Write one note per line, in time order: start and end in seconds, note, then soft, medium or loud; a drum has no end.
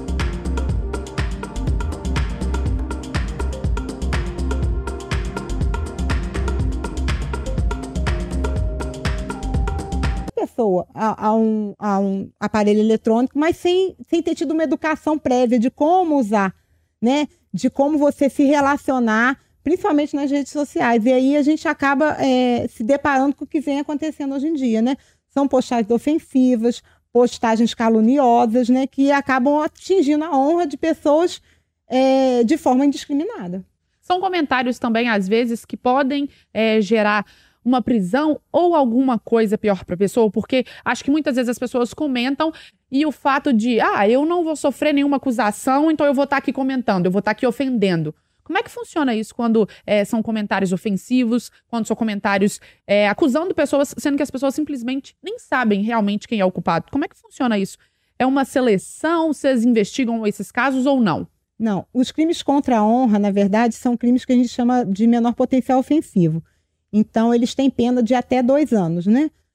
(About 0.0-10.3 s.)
0.00 10.30 C3 medium
0.00 10.30 D#3 medium
0.00 7.54 A#3 medium
0.00 3.63 D4 medium
0.08 0.17 C2 medium
0.08 closed hi-hat medium
0.08 high conga loud
0.08 shaker soft
0.20 0.32 F4 loud
0.20 kick loud
0.20 cross-stick medium
0.20 clap loud
0.20 low bongo loud
0.20 low conga medium
0.20 shaker medium
0.33 closed hi-hat soft
0.33 high conga loud
0.33 shaker soft
0.45 1.02 C2 medium
0.45 0.56 C4 loud
0.45 low bongo medium
0.45 high conga loud
0.45 shaker medium
0.57 0.68 C5 medium
0.57 cross-stick medium
0.57 closed hi-hat medium
0.57 high bongo medium
0.57 shaker soft
0.69 kick loud
0.69 mid tom medium
0.69 low bongo medium
0.69 shaker soft
0.82 0.89 G4 loud
0.93 1.05 G4 medium
0.93 cross-stick medium
0.93 high bongo medium
0.93 low bongo medium
0.93 shaker medium
1.07 closed hi-hat medium
1.07 shaker soft
1.18 1.30 G4 medium
1.18 kick loud
1.18 clap loud
1.18 low bongo medium
1.18 shaker soft
1.31 1.43 G3 medium
1.31 closed hi-hat soft
1.31 high conga medium
1.31 shaker soft
1.43 cross-stick medium
1.43 low bongo medium
1.43 shaker medium
1.56 1.74 G1 medium
1.56 1.67 C4 medium
1.56 closed hi-hat medium
1.56 shaker soft
1.67 1.75 G4 medium
1.67 kick loud
1.67 low bongo medium
1.67 shaker soft
1.80 1.89 D#2 medium
1.80 cross-stick medium
1.80 closed hi-hat soft
1.92 2.04 G4 medium
1.92 high bongo medium
1.92 low bongo medium
1.92 shaker medium
2.05 2.14 C2 medium
2.05 2.16 C4 medium
2.05 closed hi-hat medium
2.05 high conga loud
2.05 shaker soft
2.16 kick loud
2.16 cross-stick medium
2.16 clap loud
2.16 low bongo medium
2.16 low conga medium
2.16 shaker soft
2.30 2.41 G3 medium
2.30 closed hi-hat soft
2.30 high conga loud
2.30 shaker soft
2.41 2.98 C2 medium
2.41 2.53 G4 medium
2.41 low bongo loud
2.41 high conga loud
2.41 shaker medium
2.54 cross-stick medium
2.54 closed hi-hat medium
2.54 high bongo medium
2.54 high conga medium
2.54 shaker soft
2.66 2.73 C4 loud
2.66 kick loud
2.66 mid tom medium
2.66 low bongo medium
2.66 shaker soft
2.79 2.89 D#4 loud
2.79 high bongo medium
2.91 cross-stick medium
2.91 low bongo medium
2.91 shaker medium
3.03 3.14 C4 medium
3.03 closed hi-hat medium
3.03 shaker soft
3.15 3.27 G3 medium
3.15 kick loud
3.15 clap loud
3.15 low bongo medium
3.15 shaker soft
3.28 closed hi-hat soft
3.28 low conga medium
3.28 shaker soft
3.39 3.49 C2 medium
3.39 3.51 G4 medium
3.39 cross-stick medium
3.39 low bongo medium
3.39 shaker medium
3.53 3.64 C5 loud
3.53 closed hi-hat medium
3.53 shaker soft
3.64 3.74 C2 loud
3.64 7.56 F4 medium
3.64 kick loud
3.64 low bongo medium
3.64 shaker soft
3.77 3.84 C4 loud
3.77 cross-stick medium
3.77 closed hi-hat soft
3.89 4.00 G4 medium
3.89 high bongo medium
3.89 low bongo medium
3.89 shaker medium
4.02 4.11 C2 loud
4.02 closed hi-hat medium
4.02 high conga medium
4.02 shaker soft
4.13 4.26 F4 loud
4.13 kick loud
4.13 cross-stick medium
4.13 clap loud
4.13 low bongo medium
4.13 low conga loud
4.13 shaker soft
4.26 closed hi-hat soft
4.26 high conga loud
4.26 shaker soft
4.38 4.95 C2 medium
4.38 4.50 C4 loud
4.38 low bongo medium
4.38 high conga loud
4.38 shaker medium
4.51 4.62 C5 medium
4.51 cross-stick medium
4.51 closed hi-hat medium
4.51 high bongo medium
4.51 shaker soft
4.63 kick loud
4.63 mid tom medium
4.63 low bongo medium
4.63 shaker soft
4.75 4.82 G4 loud
4.87 4.99 G4 medium
4.87 cross-stick medium
4.87 high bongo medium
4.87 low bongo medium
4.87 shaker medium
5.00 closed hi-hat medium
5.00 shaker soft
5.12 5.23 G4 medium
5.12 kick medium
5.12 clap loud
5.12 low bongo medium
5.12 shaker soft
5.24 5.36 G3 medium
5.24 closed hi-hat soft
5.24 high conga medium
5.24 shaker soft
5.37 cross-stick medium
5.37 low bongo medium
5.37 shaker medium
5.49 5.68 G1 medium
5.49 5.60 C4 medium
5.49 closed hi-hat medium
5.49 shaker soft
5.61 5.68 G4 medium
5.61 kick loud
5.61 low bongo medium
5.61 shaker soft
5.74 5.83 D#2 loud
5.74 cross-stick loud
5.74 closed hi-hat soft
5.86 5.97 G4 medium
5.86 high bongo medium
5.86 low bongo medium
5.86 shaker medium
5.98 6.07 C2 loud
5.98 6.09 C4 medium
5.98 closed hi-hat medium
5.98 high conga loud
5.98 shaker soft
6.10 kick loud
6.10 cross-stick medium
6.10 clap loud
6.10 low bongo medium
6.10 low conga medium
6.10 shaker medium
6.22 6.34 G3 medium
6.22 closed hi-hat soft
6.22 high conga loud
6.22 shaker soft
6.35 6.86 C2 medium
6.35 6.46 G4 medium
6.35 clap soft
6.35 mid tom medium
6.35 low bongo medium
6.35 high conga loud
6.35 low conga medium
6.35 shaker medium
6.47 cross-stick medium
6.47 closed hi-hat medium
6.47 high bongo medium
6.47 high conga medium
6.47 shaker soft
6.59 6.66 C4 loud
6.59 kick loud
6.59 mid tom medium
6.59 low bongo medium
6.59 shaker soft
6.72 6.83 D#4 loud
6.72 closed hi-hat soft
6.72 high bongo medium
6.72 shaker soft
6.84 6.94 G1 medium
6.84 cross-stick medium
6.84 low bongo medium
6.84 high conga medium
6.84 shaker medium
6.97 7.41 C2 medium
6.97 7.07 C4 medium
6.97 closed hi-hat medium
6.97 shaker soft
7.09 7.20 G3 medium
7.09 kick medium
7.09 clap loud
7.09 low bongo medium
7.09 shaker medium
7.21 closed hi-hat soft
7.21 high bongo medium
7.21 low conga medium
7.21 shaker soft
7.33 7.45 G4 medium
7.33 cross-stick medium
7.33 low bongo medium
7.33 shaker medium
7.46 7.55 G1 loud
7.46 7.57 C5 loud
7.46 closed hi-hat medium
7.46 shaker soft
7.58 7.68 C2 loud
7.58 10.30 D3 loud
7.58 10.30 C4 medium
7.58 7.97 F5 loud
7.58 kick loud
7.58 low bongo medium
7.58 shaker soft
7.71 7.77 C4 loud
7.71 cross-stick loud
7.71 closed hi-hat soft
7.83 7.94 G4 medium
7.83 high bongo medium
7.83 low bongo medium
7.83 shaker medium
7.95 8.04 C2 loud
7.95 8.32 D#5 medium
7.95 closed hi-hat medium
7.95 high conga loud
7.95 shaker soft
8.07 8.19 F4 loud
8.07 kick loud
8.07 cross-stick medium
8.07 clap loud
8.07 low bongo medium
8.07 low conga loud
8.07 shaker medium
8.20 closed hi-hat soft
8.20 high conga loud
8.20 shaker soft
8.31 8.89 C2 medium
8.31 8.43 C4 medium
8.31 9.32 D#5 loud
8.31 low bongo medium
8.31 high conga loud
8.31 shaker medium
8.44 8.55 C5 medium
8.44 cross-stick loud
8.44 closed hi-hat medium
8.44 high bongo medium
8.44 shaker soft
8.56 kick loud
8.56 mid tom medium
8.56 low bongo medium
8.56 shaker soft
8.69 8.75 G4 loud
8.80 8.92 G4 medium
8.80 cross-stick medium
8.80 high bongo medium
8.80 low bongo medium
8.80 shaker medium
8.94 closed hi-hat medium
8.94 shaker soft
9.05 9.17 G4 medium
9.05 kick loud
9.05 clap medium
9.05 low bongo medium
9.05 shaker medium
9.18 9.29 G3 medium
9.18 closed hi-hat soft
9.18 high conga medium
9.18 shaker soft
9.29 9.35 A#5 medium
9.29 cross-stick medium
9.29 low bongo medium
9.29 shaker medium
9.34 10.30 G5 loud
9.43 9.61 G1 medium
9.43 9.53 C4 medium
9.43 closed hi-hat medium
9.43 shaker soft
9.54 9.62 G4 medium
9.54 kick loud
9.54 low bongo medium
9.54 shaker medium
9.67 9.76 D#2 loud
9.67 cross-stick loud
9.67 closed hi-hat soft
9.79 9.91 G4 medium
9.79 high bongo medium
9.79 low bongo loud
9.79 shaker medium
9.92 10.01 C2 loud
9.92 10.03 C4 medium
9.92 closed hi-hat medium
9.92 high conga loud
9.92 shaker soft
10.03 kick loud
10.03 cross-stick medium
10.03 clap loud
10.03 low bongo medium
10.03 low conga medium
10.03 shaker medium
10.16 10.28 G3 medium
10.16 closed hi-hat soft
10.16 high conga loud
10.16 shaker soft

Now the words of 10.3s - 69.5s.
pessoa a, a um, a um aparelho eletrônico, mas sem, sem ter tido uma educação prévia de como usar, né? De como você se relacionar, principalmente nas redes sociais. E aí a gente acaba é, se deparando com o que vem acontecendo hoje em dia, né? São postagens ofensivas, postagens caluniosas, né? Que acabam atingindo a honra de pessoas é, de forma indiscriminada. São comentários também, às vezes, que podem é, gerar uma prisão ou alguma coisa pior para a pessoa, porque acho que muitas vezes as pessoas comentam e o fato de, ah, eu não vou sofrer nenhuma acusação, então eu vou estar aqui comentando, eu vou estar aqui ofendendo. Como é que funciona isso quando é, são comentários ofensivos, quando são comentários é, acusando pessoas, sendo que as pessoas simplesmente nem sabem realmente quem é o culpado? Como é que funciona isso? É uma seleção? Vocês investigam esses casos ou não? Não, os crimes contra a honra, na verdade, são crimes que a gente chama de menor potencial ofensivo. Então, eles têm pena de até dois anos, né?